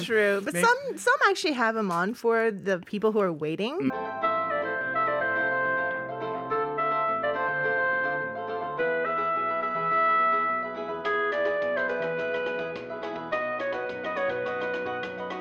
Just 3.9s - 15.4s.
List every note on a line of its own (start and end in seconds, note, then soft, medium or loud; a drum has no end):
3.90 4.03 E2 medium
3.90 4.21 E3 medium
3.90 4.11 G3 soft
3.90 4.07 A4 medium
3.90 4.06 C5 medium
3.94 4.12 C4 medium
3.94 4.12 E4 medium
3.94 4.05 E5 medium
3.94 4.04 G5 medium
4.05 4.20 A1 medium
4.05 4.22 C5 soft
4.05 4.21 E5 soft
4.05 4.20 G5 medium
4.21 4.72 A1 medium
4.21 4.78 A2 soft
4.21 4.76 F3 medium
4.21 4.76 C4 soft
4.21 4.47 E4 medium
4.21 4.76 E4 medium
4.21 4.48 A4 medium
4.21 4.49 C5 medium
4.21 4.52 E5 loud
4.21 4.50 F5 medium
4.49 4.61 E4 soft
4.49 4.61 A4 soft
4.49 4.61 C5 soft
4.49 4.63 D5 medium
4.49 4.62 F5 medium
4.62 4.73 E4 medium
4.62 4.73 A4 medium
4.62 4.73 C5 medium
4.62 4.92 C5 medium
4.62 4.74 F5 medium
4.80 5.17 C2 medium
4.80 5.34 A2 medium
4.80 5.19 F3 soft
4.80 5.19 C4 medium
4.80 5.19 E4 medium
4.93 5.06 A4 soft
4.93 5.06 C5 soft
4.93 5.09 E5 loud
4.93 5.07 F5 soft
5.06 5.21 E4 medium
5.06 5.20 A4 medium
5.06 5.20 C5 medium
5.06 5.20 D5 medium
5.06 5.18 F5 medium
5.20 5.34 A2 medium
5.20 5.60 F3 medium
5.20 5.60 C4 medium
5.20 5.60 E4 medium
5.20 5.35 A4 soft
5.20 5.35 C5 soft
5.20 6.17 C5 medium
5.20 5.34 F5 medium
5.36 5.74 C2 medium
5.36 5.91 A2 medium
5.36 5.50 E4 medium
5.36 5.50 A4 medium
5.36 5.50 C5 medium
5.36 5.49 F5 medium
5.51 5.76 A4 soft
5.51 5.77 C5 soft
5.51 5.77 F5 medium
5.64 6.02 F3 medium
5.64 6.02 C4 medium
5.64 6.02 E4 medium
5.77 5.91 A1 medium
5.77 5.87 E4 medium
5.77 5.88 A4 medium
5.77 5.88 C5 medium
5.77 5.88 F5 medium
5.94 6.30 C2 medium
5.94 6.48 A2 medium
6.09 6.20 A4 soft
6.09 6.21 C5 soft
6.09 6.21 F5 soft
6.20 6.39 F3 medium
6.20 6.39 C4 medium
6.20 6.35 E4 medium
6.20 6.39 E4 medium
6.20 6.34 A4 medium
6.20 6.33 C5 medium
6.20 6.32 F5 medium
6.33 6.48 C2 medium
6.33 6.49 A4 soft
6.33 6.49 C5 soft
6.33 6.48 F5 soft
6.50 6.99 D2 medium
6.50 7.05 D3 soft
6.50 6.88 C4 medium
6.50 6.76 D4 medium
6.50 6.88 F4 medium
6.50 6.63 A4 medium
6.50 6.77 A4 medium
6.50 6.88 A4 medium
6.50 6.78 C5 medium
6.50 6.79 F5 medium
6.77 6.89 D4 soft
6.77 6.90 A4 medium
6.77 6.90 C5 medium
6.77 7.18 E5 medium
6.77 6.91 F5 soft
6.91 7.01 D4 medium
6.91 7.01 A4 medium
6.91 7.02 C5 medium
6.91 7.02 F5 medium
7.08 7.44 A1 medium
7.08 7.62 A2 medium
7.08 7.34 C4 medium
7.08 7.35 F4 medium
7.08 7.35 A4 medium
7.22 7.33 A4 soft
7.22 7.34 C5 soft
7.22 7.29 D5 medium
7.22 7.35 F5 soft
7.34 7.48 D4 medium
7.34 7.48 A4 medium
7.34 8.45 C5 medium
7.34 7.47 C5 medium
7.34 7.45 F5 medium
7.47 7.61 D3 medium
7.47 7.87 C4 medium
7.47 7.87 F4 medium
7.47 7.88 A4 medium
7.47 7.63 A4 soft
7.47 7.62 C5 soft
7.47 7.62 F5 soft
7.63 8.00 A1 medium
7.63 8.19 D3 medium
7.63 7.77 D4 medium
7.63 7.78 A4 medium
7.63 7.78 C5 medium
7.63 7.77 F5 medium
7.78 8.03 A4 soft
7.78 8.03 C5 soft
7.78 8.04 F5 soft
7.92 8.29 C4 medium
7.92 8.29 F4 medium
7.92 8.29 A4 medium
8.03 8.17 D2 medium
8.03 8.14 D4 medium
8.03 8.15 A4 medium
8.03 8.15 C5 medium
8.03 8.15 F5 medium
8.21 8.57 A1 medium
8.21 8.75 A2 medium
8.35 8.47 A4 soft
8.35 8.48 C5 soft
8.35 8.48 F5 medium
8.47 8.73 C4 medium
8.47 8.62 D4 medium
8.47 8.73 F4 medium
8.47 8.62 A4 medium
8.47 8.74 A4 medium
8.47 8.61 C5 medium
8.47 8.59 F5 medium
8.61 8.74 D2 medium
8.61 8.76 A4 soft
8.61 8.76 C5 soft
8.61 8.75 F5 soft
8.77 9.26 E2 loud
8.77 9.32 E3 soft
8.77 9.15 B3 medium
8.77 9.03 E4 medium
8.77 9.15 E4 medium
8.77 9.04 G#4 medium
8.77 9.15 G#4 medium
8.77 9.06 B4 medium
8.77 9.05 B4 medium
8.77 9.06 E5 medium
9.05 9.16 E4 soft
9.05 9.16 G#4 soft
9.05 9.17 B4 medium
9.05 9.62 E5 medium
9.05 9.17 E5 medium
9.17 9.28 E4 medium
9.17 9.28 G#4 medium
9.17 9.28 B4 medium
9.17 9.29 E5 medium
9.34 9.71 B1 medium
9.34 9.89 B2 medium
9.34 9.62 B3 soft
9.34 9.62 E4 medium
9.34 9.62 G#4 medium
9.49 9.61 G#4 soft
9.49 9.62 B4 soft
9.49 9.62 E5 medium
9.61 9.75 E4 medium
9.61 9.76 G#4 medium
9.61 9.75 B4 medium
9.61 10.72 E5 medium
9.61 9.74 E5 medium
9.75 9.88 E3 medium
9.75 10.14 B3 medium
9.75 10.15 E4 medium
9.75 10.15 G#4 medium
9.75 9.90 G#4 soft
9.75 9.90 B4 soft
9.75 9.89 E5 soft
9.91 10.28 B1 medium
9.91 10.46 E3 medium
9.91 10.04 E4 medium
9.91 10.05 G#4 medium
9.91 10.05 B4 medium
9.91 10.05 E5 medium
10.06 10.31 G#4 soft
10.06 10.31 B4 soft
10.06 10.32 E5 soft
10.19 10.56 B3 medium
10.19 10.56 E4 soft
10.19 10.57 G#4 medium
10.32 10.45 E2 medium
10.32 10.42 E4 medium
10.32 10.42 G#4 medium
10.32 10.42 B4 medium
10.32 10.42 E5 medium
10.48 10.84 B1 medium
10.48 11.02 B2 medium
10.63 10.74 G#4 soft
10.63 10.75 B4 soft
10.63 10.76 E5 medium
10.74 10.93 B3 soft
10.74 10.89 E4 medium
10.74 10.93 E4 soft
10.74 10.89 G#4 medium
10.74 10.94 G#4 medium
10.74 10.88 B4 medium
10.74 10.87 E5 medium
10.88 11.02 E2 medium
10.88 11.04 G#4 soft
10.88 11.03 B4 soft
10.88 11.03 E5 soft
11.04 11.53 E2 loud
11.04 11.59 E3 medium
11.04 11.57 B3 medium
11.04 11.30 E4 medium
11.04 11.58 E4 soft
11.04 11.31 G#4 medium
11.04 11.58 G#4 medium
11.04 11.32 B4 medium
11.04 11.33 E5 medium
11.04 kick medium
11.04 cross-stick medium
11.04 closed hi-hat medium
11.32 11.43 E4 soft
11.32 11.44 G#4 soft
11.32 11.44 B4 medium
11.32 11.78 D5 medium
11.32 11.44 E5 soft
11.32 cross-stick medium
11.32 closed hi-hat soft
11.44 11.55 E4 medium
11.44 11.55 G#4 medium
11.44 11.56 B4 medium
11.44 11.56 E5 medium
11.44 kick medium
11.44 cross-stick medium
11.44 closed hi-hat soft
11.62 11.98 B1 medium
11.62 12.16 B2 medium
11.62 12.00 B3 soft
11.62 12.00 E4 medium
11.62 12.00 G#4 medium
11.62 kick medium
11.62 closed hi-hat medium
11.76 11.88 G#4 soft
11.76 11.89 B4 soft
11.76 11.88 C5 medium
11.76 11.89 E5 soft
11.76 cross-stick medium
11.76 closed hi-hat soft
11.88 12.02 E4 medium
11.88 12.03 G#4 medium
11.88 12.99 B4 medium
11.88 12.02 B4 medium
11.88 12.00 E5 medium
11.88 closed hi-hat soft
12.00 12.14 E3 medium
12.00 12.41 B3 soft
12.00 12.42 E4 medium
12.00 12.42 G#4 medium
12.00 12.17 B4 soft
12.00 12.16 E5 soft
12.00 kick medium
12.00 cross-stick medium
12.00 closed hi-hat soft
12.04 12.17 G#4 soft
12.17 12.55 B1 medium
12.17 12.73 E3 medium
12.17 12.31 E4 medium
12.17 12.32 G#4 medium
12.17 12.32 B4 medium
12.17 12.32 E5 medium
12.17 kick medium
12.17 closed hi-hat medium
12.33 12.58 G#4 soft
12.33 12.58 B4 soft
12.33 12.58 E5 soft
12.33 cross-stick medium
12.33 closed hi-hat soft
12.45 12.99 B3 medium
12.45 12.99 E4 medium
12.45 12.99 G#4 medium
12.45 cross-stick medium
12.45 closed hi-hat soft
12.56 12.71 E2 medium
12.56 12.69 E4 medium
12.56 12.69 G#4 medium
12.56 12.69 B4 medium
12.56 12.70 E5 medium
12.56 kick medium
12.56 closed hi-hat soft
12.75 13.12 B1 medium
12.75 13.29 B2 medium
12.75 kick medium
12.75 cross-stick medium
12.75 closed hi-hat medium
12.90 13.02 G#4 soft
12.90 13.03 B4 soft
12.90 13.03 E5 medium
13.02 13.27 B3 medium
13.02 13.16 E4 medium
13.02 13.27 E4 medium
13.02 13.16 G#4 medium
13.02 13.27 G#4 medium
13.02 13.15 B4 medium
13.02 13.14 E5 medium
13.02 cross-stick medium
13.02 closed hi-hat soft
13.13 13.28 E2 medium
13.13 13.31 B4 soft
13.13 13.30 E5 medium
13.13 kick medium
13.18 13.31 G#4 soft
13.31 13.81 B1 medium
13.31 13.86 B2 soft
13.31 13.85 B3 medium
13.31 13.85 D#4 soft
13.31 13.57 F#4 medium
13.31 13.85 F#4 medium
13.31 13.58 B4 medium
13.31 13.59 D#5 loud
13.31 13.59 D#5 medium
13.31 13.60 F#5 medium
13.31 kick medium
13.31 cross-stick medium
13.31 closed hi-hat medium
13.58 13.71 F#4 medium
13.58 13.71 B4 soft
13.58 13.73 C#5 medium
13.58 13.71 D#5 medium
13.58 13.72 F#5 medium
13.58 cross-stick medium
13.58 closed hi-hat soft
13.72 13.82 F#4 medium
13.72 13.83 B4 medium
13.72 14.01 B4 medium
13.72 13.83 D#5 medium
13.72 13.83 F#5 medium
13.72 kick medium
13.72 cross-stick medium
13.72 closed hi-hat soft
13.89 14.43 F#2 medium
13.89 14.26 F#2 medium
13.89 14.16 B3 medium
13.89 14.16 D#4 soft
13.89 14.16 F#4 medium
13.89 kick medium
13.89 closed hi-hat medium
14.03 14.15 B4 soft
14.03 14.16 D#5 soft
14.03 14.18 D#5 medium
14.03 14.16 F#5 medium
14.03 cross-stick medium
14.03 closed hi-hat soft
14.15 14.30 F#4 medium
14.15 14.29 B4 medium
14.15 14.32 C#5 medium
14.15 14.29 D#5 medium
14.15 14.27 F#5 medium
14.15 closed hi-hat medium
14.27 14.41 B2 medium
14.27 14.69 B3 medium
14.27 14.69 D#4 medium
14.27 14.69 F#4 medium
14.27 15.31 B4 medium
14.27 14.44 B4 soft
14.27 14.44 D#5 soft
14.27 14.43 F#5 medium
14.27 kick medium
14.27 cross-stick medium
14.27 closed hi-hat soft
14.45 14.83 F#2 medium
14.45 15.00 B2 medium
14.45 14.59 F#4 medium
14.45 14.59 B4 medium
14.45 14.60 D#5 medium
14.45 14.59 F#5 medium
14.45 kick medium
14.45 closed hi-hat medium
14.60 14.84 B4 soft
14.60 14.85 D#5 soft
14.60 14.85 F#5 medium
14.60 cross-stick medium
14.60 closed hi-hat soft
14.73 15.26 B3 soft
14.73 15.27 D#4 soft
14.73 15.27 F#4 medium
14.73 cross-stick medium
14.73 closed hi-hat medium
14.84 14.98 B1 medium
14.84 14.96 F#4 medium
14.84 14.96 B4 medium
14.84 14.97 D#5 medium
14.84 14.97 F#5 medium
14.84 kick medium
15.03 15.40 F#2 medium
15.03 kick medium
15.03 cross-stick medium
15.03 closed hi-hat medium
15.17 15.30 B4 soft
15.17 15.31 D#5 soft
15.17 15.31 F#5 soft
15.17 closed hi-hat soft
15.30 15.40 B3 medium
15.30 15.40 D#4 medium
15.30 15.40 F#4 medium
15.30 15.40 B4 medium
15.30 15.40 D#5 medium
15.30 15.40 F#5 medium
15.30 cross-stick medium
15.30 closed hi-hat soft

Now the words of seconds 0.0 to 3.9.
True, but May- some some actually have them on for the people who are waiting.